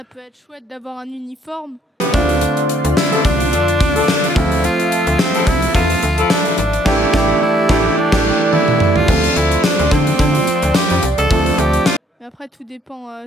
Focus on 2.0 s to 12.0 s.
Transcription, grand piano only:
2.00 2.16 C3 medium
2.00 2.14 A3 medium
2.00 2.10 G4 medium
2.00 2.10 B4 medium
2.13 4.32 D3 medium
2.13 4.32 A3 medium
2.13 4.32 C4 medium
2.13 4.33 F4 medium
4.35 6.54 F3 medium
4.35 6.54 A3 medium
4.35 6.55 C4 medium
4.35 6.55 F4 medium
6.85 7.05 E3 loud
6.85 7.05 A3 medium
6.85 7.06 D4 medium
6.85 7.06 G4 medium
7.13 7.33 E3 medium
7.13 7.33 A3 loud
7.13 7.34 D4 loud
7.13 7.34 G4 medium
7.68 7.88 E3 loud
7.68 7.89 A3 loud
7.68 7.89 D4 loud
7.68 7.90 G4 loud
8.12 8.31 E3 loud
8.12 8.31 A3 loud
8.12 8.31 D4 medium
8.12 8.31 G4 loud
9.07 11.26 F3 medium
9.07 11.26 A3 medium
9.07 11.27 C4 medium
9.07 11.27 D4 medium
9.07 11.27 A4 medium
11.30 11.97 F3 medium
11.30 11.97 A3 medium
11.30 11.97 C4 medium
11.30 11.97 D4 medium
11.30 11.97 A4 medium

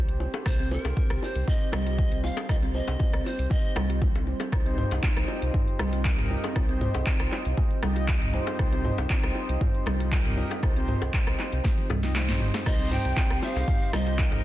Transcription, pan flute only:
0.46 0.74 C5 medium
0.72 1.24 A#4 medium
1.23 1.47 C5 loud
1.48 1.71 D#5 loud
1.73 2.25 D#5 loud
2.24 2.49 F5 loud
2.49 2.55 D#5 loud
2.75 3.27 D#5 loud
3.25 3.52 C5 medium
3.51 4.02 D#5 medium
12.67 12.94 D#5 loud
12.92 13.43 G5 loud
13.43 13.95 F5 loud
13.94 14.45 D#5 loud

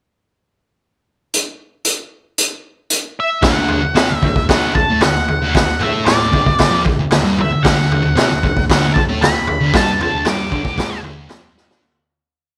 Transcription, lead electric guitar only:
3.20 3.43 E5 medium
3.46 4.16 F#5 medium
4.16 4.46 E5 medium
4.50 4.74 F#5 medium
4.75 5.02 A5 loud
5.03 5.54 F#5 loud
5.55 5.82 F#5 loud
5.83 6.05 E5 medium
6.06 6.81 D5 medium
7.41 7.66 E5 medium
7.63 8.64 F#5 medium
8.72 8.94 F#5 medium
8.94 9.01 A5 medium
9.22 9.75 B5 loud
9.76 9.99 A5 medium
10.03 10.25 A5 medium
10.29 11.00 D6 loud

